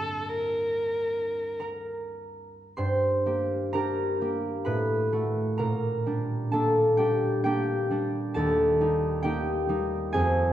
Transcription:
Already playing: harp G2 A#3 D4 G4, violin A4
0.28 violin A#4
1.60 harp A#4 A#5
2.77 harp G2 C5 C6
3.26 harp A#3 G4
3.73 harp D4 G4 A#4 A#5
4.21 harp A#3 G4
4.65 harp A2 B4 B5
5.12 harp A3 F#4
5.58 harp A#2 A#4 A#5
6.06 harp G3 D4
6.52 harp A#3 D4 A4 A5
6.97 harp G3 D4 G4 G5
7.44 harp A#3 D4 G4 G5
7.91 harp G3 D4
8.34 harp D#2 A4 A5
8.81 harp G3 D#4
9.23 harp A#3 D#4 G4 G5
9.69 harp G3 D#4
10.13 harp F2 G#4 G#5

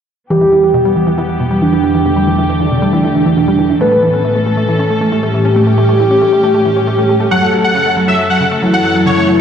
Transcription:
0.30 string section E2 E3 B3 G4, synth pluck E3, soft synth lead G4
0.41 synth pluck E3
0.52 synth pluck E3
0.63 synth pluck E3
0.74 synth pluck B2
0.85 synth pluck G3
0.96 synth pluck E3
1.07 synth pluck E3
1.18 synth pluck E3
1.29 synth pluck E3
1.40 synth pluck B2
1.51 synth pluck G3
1.62 synth pluck E3, soft synth lead D4
1.73 synth pluck E3
1.84 synth pluck E3
1.95 synth pluck E3
2.06 synth pluck B2, string section A3
2.17 synth pluck G3
2.27 synth pluck E3
2.38 synth pluck E3
2.49 synth pluck E3
2.60 synth pluck E3
2.71 synth pluck B2
2.82 synth pluck G3
2.93 synth pluck E3
3.04 synth pluck E3
3.15 synth pluck E3
3.26 synth pluck E3
3.37 synth pluck B2
3.48 synth pluck G3
3.59 synth pluck E3
3.70 synth pluck E3
3.81 string section A2 C#4 A4, synth pluck A3, soft synth lead B4
3.92 synth pluck A3
4.03 synth pluck E3
4.13 synth pluck C#4
4.24 synth pluck A3
4.35 synth pluck A3
4.46 synth pluck A3
4.57 synth pluck A3
4.68 synth pluck E3
4.79 synth pluck C#4
4.90 synth pluck A3
5.01 synth pluck A3
5.12 synth pluck A3, soft synth lead G4
5.23 synth pluck A3
5.34 synth pluck E3
5.45 synth pluck C#4
5.56 synth pluck A3, string section G4
5.67 synth pluck A3
5.78 synth pluck A3
5.89 synth pluck A3
6.00 synth pluck E3
6.11 synth pluck C#4
6.22 synth pluck A3
6.33 synth pluck A3
6.44 synth pluck A3
6.54 synth pluck A3
6.65 synth pluck E3
6.76 synth pluck C#4
6.87 synth pluck A3
6.98 synth pluck A3
7.09 synth pluck A3
7.20 synth pluck A3
7.31 string section F#2 F#3 A4, synth pluck F#3, soft synth lead A4, supersaw synth F#5
7.42 synth pluck F#3
7.53 synth pluck F#3
7.64 synth pluck F#3, supersaw synth F#5
7.75 synth pluck C#3
7.86 synth pluck A3
7.97 synth pluck F#3
8.08 synth pluck F#3, supersaw synth E5
8.19 synth pluck F#3
8.30 synth pluck F#3, supersaw synth F#5
8.41 synth pluck C#3
8.52 synth pluck A3
8.62 synth pluck F#3, soft synth lead E4
8.73 synth pluck F#3, supersaw synth F#5
8.84 synth pluck F#3
8.95 synth pluck F#3
9.06 synth pluck C#3, supersaw synth C#5
9.17 synth pluck A3
9.28 synth pluck F#3

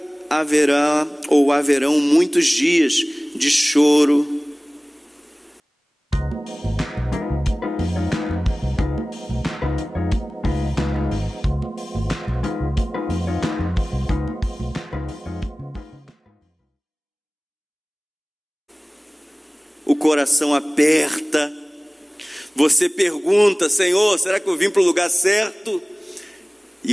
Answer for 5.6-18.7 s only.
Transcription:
6.12 fingered electric bass C#2, tonewheel organ F3 G#3 B3 D#4, kick, closed hi-hat, muted conga
6.31 high conga
6.46 open hi-hat
6.64 fingered electric bass G#1, high conga
6.79 muted fingered electric bass stroke, snare, clap, closed hi-hat, muted conga
6.97 fingered electric bass B1, muted conga
7.12 clean electric guitar G#3 D#4 F4 B4, closed hi-hat, low conga
7.30 fingered electric bass C#2
7.46 kick, closed hi-hat, muted conga, high conga
7.62 clean electric guitar G#3 D#4 F4 B4
7.79 fingered electric bass F2, open hi-hat, high conga
7.96 clean electric guitar G#3 D#4 F4 C#5
8.12 clean electric guitar G#3 D#4 F4 B4, muted fingered electric bass stroke, snare, clap, closed hi-hat, muted conga, high conga
8.30 fingered electric bass F2, muted conga, high conga
8.46 kick, open hi-hat, low conga
8.62 fingered electric bass C2
8.78 fingered electric bass C#2, clean electric guitar G#3 D#4 F4 B4, kick, closed hi-hat, muted conga
8.98 muted conga, high conga
9.12 open hi-hat
9.29 fingered electric bass B1, high conga
9.45 snare, clap, closed hi-hat
9.62 fingered electric bass C#2, clean electric guitar G#3 D#4 F4 B4
9.78 closed hi-hat, low conga
9.95 fingered electric bass F2, clean electric guitar G#3 D#4 F4 C#5
10.12 kick, closed hi-hat, muted conga, high conga
10.30 muted conga
10.44 fingered electric bass C#2, clean electric guitar G#3 D#4 F4 B4, kick, open hi-hat, high conga
10.77 fingered electric bass C#2, clean electric guitar G#3 D#4 F4 B4, snare, clap, closed hi-hat, muted conga, high conga
10.95 clean electric guitar G#3 D#4 F4 B4, high conga
11.11 fingered electric bass G#1, open hi-hat, low conga
11.44 fingered electric bass C#2, tonewheel organ F4, kick, closed hi-hat, muted conga
11.62 high conga
11.78 open hi-hat
11.95 fingered electric bass G#1, high conga
12.10 muted fingered electric bass stroke, snare, clap, closed hi-hat, muted conga
12.28 fingered electric bass B1, muted conga
12.43 clean electric guitar G#3 D#4 F4 B4, closed hi-hat, low conga
12.60 fingered electric bass C#2
12.77 kick, closed hi-hat, muted conga, high conga
12.94 clean electric guitar G#3 D#4 F4 B4
13.09 fingered electric bass F2, open hi-hat, high conga
13.27 clean electric guitar G#3 D#4 F4 C#5
13.42 clean electric guitar G#3 D#4 F4 B4, muted fingered electric bass stroke, snare, clap, closed hi-hat, muted conga, high conga
13.59 fingered electric bass F2, high conga
13.76 kick, open hi-hat, low conga
13.93 fingered electric bass C2
14.09 fingered electric bass C#2, clean electric guitar G#3 D#4 F4 B4, kick, closed hi-hat, muted conga
14.28 high conga
14.42 kick, open hi-hat
14.59 fingered electric bass B1, high conga
14.75 snare, clap, closed hi-hat, muted conga
14.93 fingered electric bass C#2, clean electric guitar G#3 D#4 F4 B4, muted conga
15.09 open hi-hat, low conga
15.26 fingered electric bass F2, clean electric guitar G#3 D#4 F4 C#5
15.42 kick, closed hi-hat, high conga
15.59 fingered electric bass C#3, muted conga
15.74 clean electric guitar G#3 D#4 F4 B4, kick, open hi-hat, high conga
15.93 fingered electric bass C#3
16.08 snare, clap, closed hi-hat, muted conga, high conga
16.26 fingered electric bass G#2, clean electric guitar G#3 D#4 F4 B4, high conga
16.41 fingered electric bass F2, open hi-hat, low conga
16.59 fingered electric bass C2, clean electric guitar G#3 D#4 F4 B4

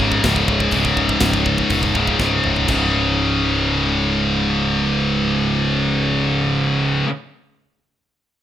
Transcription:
Already playing: distorted electric guitar C#2 G#2 C#3
0.00 picked electric bass G#1, distorted electric guitar C#2 G#2 C#3, kick
0.12 kick
0.22 picked electric bass C#1, distorted electric guitar C#2 G#2, kick, snare, open hi-hat
0.26 distorted electric guitar C#3
0.36 kick
0.48 picked electric bass C#1, kick
0.60 kick
0.71 picked electric bass C#1, distorted electric guitar C#2 G#2, kick, open hi-hat
0.76 distorted electric guitar C#3
0.85 kick
0.97 picked electric bass C#1, kick
1.09 kick
1.20 picked electric bass C#1, kick, snare, open hi-hat
1.33 kick
1.46 kick
1.58 kick
1.70 picked electric bass E1, kick, open hi-hat
1.83 kick
1.94 picked electric bass C#1, distorted electric guitar G#2 C#3, kick
1.99 distorted electric guitar C#2
2.07 kick
2.19 picked electric bass C#1, distorted electric guitar C#2 G#2, kick, snare
2.24 distorted electric guitar C#3
2.31 high tom
2.44 picked electric bass C#1, mid tom
2.56 floor tom
2.68 picked electric bass C#1, distorted electric guitar C#2 G#2 C#3, kick, crash

